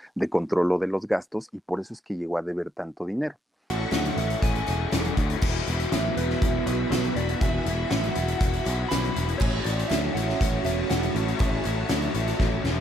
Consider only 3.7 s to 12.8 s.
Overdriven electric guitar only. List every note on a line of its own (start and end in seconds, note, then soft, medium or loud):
3.70 3.91 A2 loud
3.70 3.91 E3 loud
3.70 3.91 A3 medium
3.70 3.92 C#4 medium
3.70 3.93 E4 medium
3.92 4.42 E3 medium
3.92 4.18 A3 loud
3.92 4.17 C#4 medium
3.92 4.17 E4 medium
4.17 4.42 A3 medium
4.17 4.42 C#4 medium
4.17 4.43 E4 medium
4.41 4.92 A2 loud
4.41 4.92 E3 loud
4.41 4.69 A3 loud
4.41 4.68 C#4 loud
4.41 4.67 E4 loud
4.67 4.93 A3 medium
4.67 4.93 C#4 medium
4.67 4.94 E4 medium
4.92 5.42 E3 medium
4.92 5.19 A3 medium
4.92 5.18 C#4 medium
4.92 5.18 E4 medium
5.18 5.42 A3 medium
5.18 5.41 C#4 medium
5.18 5.45 E4 medium
5.43 5.92 E3 loud
5.43 5.69 F#3 loud
5.43 5.69 B3 loud
5.43 5.67 E4 loud
5.67 5.92 F#3 medium
5.67 5.93 B3 medium
5.67 5.94 E4 medium
5.92 6.41 E3 medium
5.92 6.19 F#3 medium
5.92 6.18 B3 medium
5.92 6.16 E4 medium
6.17 6.42 F#3 medium
6.17 6.42 B3 medium
6.17 6.43 E4 medium
6.42 6.92 E3 loud
6.42 6.69 F#3 loud
6.42 6.66 B3 loud
6.42 6.66 E4 loud
6.67 6.93 F#3 medium
6.67 6.92 B3 medium
6.67 6.94 E4 medium
6.92 7.40 E3 medium
6.92 7.18 F#3 medium
6.92 7.16 B3 medium
6.92 7.15 E4 loud
7.16 7.41 F#3 medium
7.16 7.41 B3 medium
7.16 7.42 E4 medium
7.40 7.89 E3 loud
7.40 7.67 F#3 loud
7.40 7.65 B3 loud
7.40 7.65 E4 loud
7.65 7.90 F#3 medium
7.65 7.90 B3 medium
7.65 7.91 E4 medium
7.89 8.39 E3 medium
7.89 8.17 F#3 medium
7.89 8.15 B3 medium
7.89 8.14 E4 loud
8.15 8.40 F#3 medium
8.15 8.40 B3 medium
8.15 8.41 E4 medium
8.40 8.89 E3 loud
8.40 8.66 F#3 loud
8.40 8.64 B3 loud
8.40 8.64 E4 loud
8.64 8.90 F#3 medium
8.64 8.90 B3 medium
8.64 8.91 E4 medium
8.90 9.39 E3 loud
8.90 9.17 F#3 loud
8.90 9.14 B3 loud
8.90 9.14 E4 loud
9.15 9.40 F#3 medium
9.15 9.39 B3 medium
9.15 9.41 E4 medium
9.39 10.39 A2 loud
9.39 9.89 E3 loud
9.39 9.66 A3 loud
9.39 9.65 C#4 loud
9.39 9.64 E4 loud
9.64 9.90 A3 medium
9.64 9.91 C#4 medium
9.64 9.91 E4 medium
9.90 10.39 E3 medium
9.90 10.16 A3 medium
9.90 10.15 C#4 medium
9.90 10.14 E4 medium
10.15 10.39 A3 medium
10.15 10.40 C#4 medium
10.15 10.41 E4 medium
10.40 10.90 A2 loud
10.40 10.89 E3 loud
10.40 10.65 A3 loud
10.40 10.65 C#4 loud
10.40 10.64 E4 loud
10.65 10.89 A3 medium
10.65 10.89 C#4 medium
10.65 10.91 E4 medium
10.89 11.39 E3 medium
10.89 11.15 A3 medium
10.89 11.14 C#4 loud
10.89 11.14 E4 loud
11.15 11.39 A3 medium
11.15 11.39 C#4 medium
11.15 11.40 E4 medium
11.39 11.89 A2 loud
11.39 11.88 E3 loud
11.39 11.65 A3 loud
11.39 11.64 C#4 loud
11.39 11.64 E4 loud
11.64 11.88 A3 medium
11.64 11.89 C#4 medium
11.64 11.91 E4 medium
11.89 12.39 E3 medium
11.89 12.14 A3 medium
11.89 12.14 C#4 medium
11.89 12.13 E4 loud
12.14 12.39 A3 medium
12.14 12.39 C#4 medium
12.14 12.40 E4 medium
12.39 12.80 A2 medium
12.39 12.80 E3 loud
12.39 12.64 A3 loud
12.39 12.63 C#4 loud
12.39 12.63 E4 loud
12.63 12.80 A3 medium
12.63 12.80 C#4 medium
12.63 12.80 E4 medium